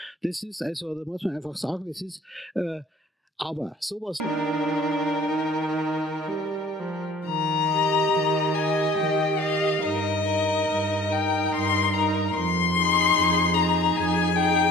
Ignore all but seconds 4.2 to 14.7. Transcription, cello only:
\new Staff \with { instrumentName = "Cello" } { \clef bass \time 3/4 \key ees \major \tempo 4 = 70 d'4 ees'4 r4 | ees4 ees4 ees4 | g,4 g,4 g,4 | f,4 f,4 f,4 | }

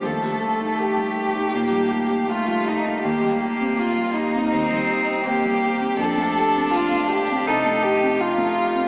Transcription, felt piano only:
\new Staff \with { instrumentName = "Felt piano" } { \time 4/4 \key ees \lydian \tempo 4 = 81 ees,16 g16 g'16 ees'8 g16 g'16 ees'16 bes,16 g16 g'16 ees'8 g16 g'16 ees'16 | ees,16 g16 g'16 c'8 g16 g'16 c'16 ees,16 g16 g'16 c'8 g16 g'16 c'16 | f,16 a16 g'16 c'8 a16 g'16 c'16 c16 a16 g'16 c'8 a16 g'16 c'16 | }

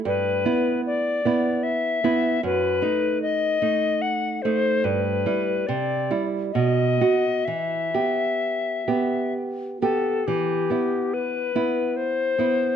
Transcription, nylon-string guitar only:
\new Staff \with { instrumentName = "Nylon-string guitar" } { \time 3/4 \key e \minor \tempo 4 = 71 g,8 <b e'>4 <b e'>4 <b e'>8 | fis,8 <a dis'>4 <a dis'>4 <a dis'>8 | g,8 <g e'>8 c8 <g e'>8 b,8 <b fis'>8 | e8 <b g'>4 <b g'>4 <b g'>8 |
e8 <b e'>4 <b e'>4 <b e'>8 | }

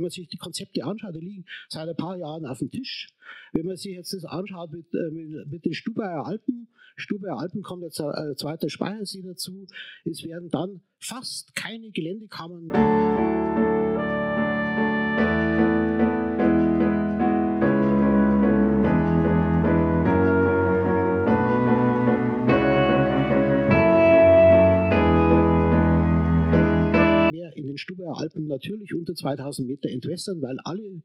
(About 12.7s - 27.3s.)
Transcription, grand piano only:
<<
  \new Staff \with { instrumentName = "Grand piano" } { \time 6/8 \key e \mixolydian \tempo 4. = 49 <fis a d' a'>8 <fis a d' e'>8 <fis a d' a'>8 r8 <fis a d' a'>8 <fis a d' a'>8 | <a b e' b'>8 <a b e' b'>8 <a b e' b'>8 <gis b e' b'>8 <gis b e' b'>8 <gis b e' fis'>8 | <gis cis' e' b'>8 <gis cis' e' b'>8 <b cis' e' b'>8 <gis d' e' b'>8 <gis d' e' b'>8 <gis d' e' b'>8 | <fis cis' e' ais'>8 <fis cis' e' ais'>8 <fis cis' e' ais'>8 <a d' fis' b'>8 <a d' fis' b'>8 <a d' fis' b'>8 |
<gis cis' e' b'>8 <gis cis' e' b'>8 <gis cis' e' b'>8 <fis cis' e' a'>8 <fis cis' e' a'>8 <fis cis' e' a'>8 | <gis d' e' b'>8 <gis d' e' b'>8 <gis d' e' b'>8 r8 <gis d' e' b'>8 <gis d' e' b'>8 | }
  \new Staff \with { instrumentName = "Grand piano" } { \clef bass \time 6/8 \key e \mixolydian <d, d>2. | <e, e>4. <e, e>4. | <cis, cis>4. <e, e>4. | <fis,, fis,>4. <b,, b,>4. |
<cis, cis>4. <fis,, fis,>4. | <e, e>2. | }
>>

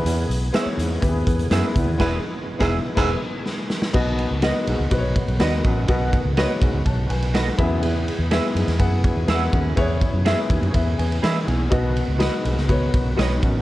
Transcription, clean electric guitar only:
\new Staff \with { instrumentName = "Clean electric guitar" } { \time 4/4 \key b \major \tempo 4 = 124 r4 <gis' b' e''>16 r4. r16 <gis' b' e''>16 r8. | <gis' b' e''>8 r8. <gis' b' e''>8 r16 <gis' b' e''>8 r4. | r4 <fis' b' dis''>16 r4. r16 <fis' b' dis''>16 r8. | r4 <fis' b' dis''>16 r4. r16 <fis' b' dis''>16 r8. |
r4 <gis' b' e''>16 r4. r16 <gis' b' e''>16 r8. | r4 <gis' b' e''>16 r4. r16 <gis' b' e''>16 r8. | r4 <fis' b' dis''>16 r4. r16 <fis' b' dis''>16 r8. | }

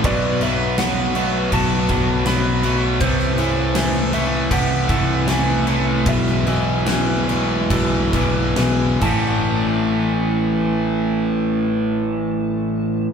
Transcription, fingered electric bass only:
\new Staff \with { instrumentName = "Fingered electric bass" } { \clef bass \time 4/4 \key a \dorian \tempo 4 = 76 b,,2 b,,8 b,,4. | c,2 c,8 c,4. | b,,2 b,,8 b,,8 b,,8 a,,8~ | a,,1 | }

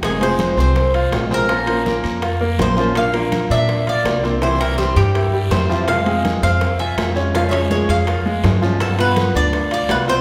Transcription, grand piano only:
\new Staff \with { instrumentName = "Grand piano" } { \time 4/4 \key f \minor \tempo 4 = 164 r8 <aes aes'>4 <c' c''>4 <f' f''>4 <c' c''>8 | <f f'>4 <bes bes'>4 <f' f''>8 <bes bes'>4 <f f'>8~ | <f f'>8 <bes bes'>4 <d' d''>4 <f' f''>4 <c' c''>8 | <e e'>4 <g g'>4 <e' e''>8 <g g'>4 <f f'>8~ |
<f f'>8 <aes aes'>4 <c' c''>4 <f' aes''>4 <des' des''>8 | <f f'>4 <aes aes'>4 <f' f''>8 <aes aes'>4 <f f'>8~ | <f f'>8 <b b'>4 <d' d''>4 <f' f''>4 <c' c''>8 | }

